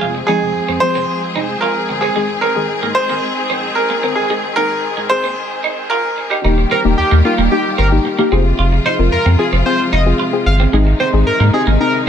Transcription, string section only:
0.00 2.14 F3 medium
0.00 6.40 G#3 medium
0.00 6.41 C4 medium
0.00 6.40 G#4 medium
2.16 6.40 D#3 medium
6.45 8.30 D#3 medium
6.45 8.30 G3 medium
6.45 8.30 A#3 medium
6.45 8.30 G4 medium
8.32 12.08 C3 medium
8.32 10.71 F3 medium
8.32 12.08 G#3 medium
8.32 10.71 F4 medium
10.73 12.08 D#3 medium
10.73 12.08 D#4 medium

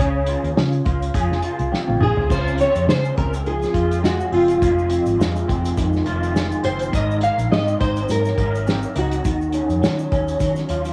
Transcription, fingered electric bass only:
0.00 0.35 C#2 loud
0.43 0.54 D#2 medium
0.57 0.80 C#3 medium
0.86 1.09 C#2 medium
1.14 1.27 F2 medium
1.30 1.41 F1 medium
1.59 1.70 C2 medium
1.88 1.98 A#1 medium
2.01 2.14 A#1 medium
2.17 2.28 C2 medium
2.30 2.66 C#2 loud
2.75 2.86 F2 medium
2.87 3.11 C#3 medium
3.18 3.64 C#2 medium
3.74 4.21 F2 medium
4.32 4.55 F#1 medium
4.62 4.98 F1 loud
5.06 5.17 G#1 medium
5.19 5.42 F2 medium
5.49 5.72 F1 medium
5.77 6.00 F2 loud
6.05 6.52 F1 medium
6.64 6.87 F#1 medium
6.93 7.29 G#1 loud
7.38 7.48 A#1 medium
7.52 7.75 G#2 medium
7.81 8.04 G#1 medium
8.09 8.32 G#2 loud
8.38 8.84 G#1 medium
8.96 9.19 C#2 medium
9.25 9.61 D#2 loud
9.69 9.80 F2 medium
9.82 10.05 D#3 medium
10.12 10.35 D#2 medium
10.40 10.63 D#3 medium
10.69 10.92 D#2 medium

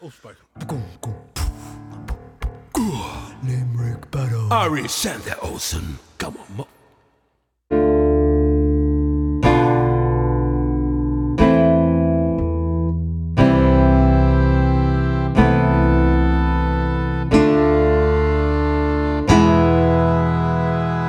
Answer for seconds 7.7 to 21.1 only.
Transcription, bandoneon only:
13.38 15.27 C4 medium
13.38 15.27 E4 soft
13.38 15.27 G4 medium
15.36 17.23 B3 soft
15.36 17.23 A4 medium
17.32 19.19 A3 medium
17.32 19.19 D4 medium
17.32 19.19 F4 medium
19.29 21.08 G#3 medium
19.29 21.08 B3 medium
19.29 21.08 E4 medium

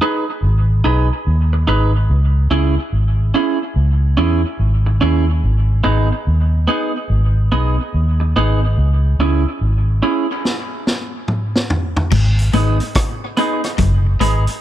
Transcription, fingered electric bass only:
0.43 0.82 G#1 loud
0.85 1.09 B1 medium
1.27 1.66 D#2 medium
1.68 2.07 G#1 medium
2.10 2.49 C#2 medium
2.51 2.76 C#2 loud
2.93 3.32 G#1 medium
3.76 4.15 C#2 loud
4.18 4.43 E2 medium
4.59 4.99 G#1 medium
5.02 5.41 D#2 medium
5.44 5.83 G#1 loud
5.85 6.10 G#1 medium
6.27 6.66 D#2 medium
7.10 7.49 G#1 medium
7.52 7.77 B1 medium
7.94 8.33 D#2 medium
8.36 8.75 G#1 medium
8.78 9.17 C#2 loud
9.19 9.44 C#2 medium
9.61 10.00 G#1 medium
12.12 12.51 G#1 loud
12.54 12.79 G#1 loud
13.79 14.18 F#1 medium
14.20 14.46 G#1 medium

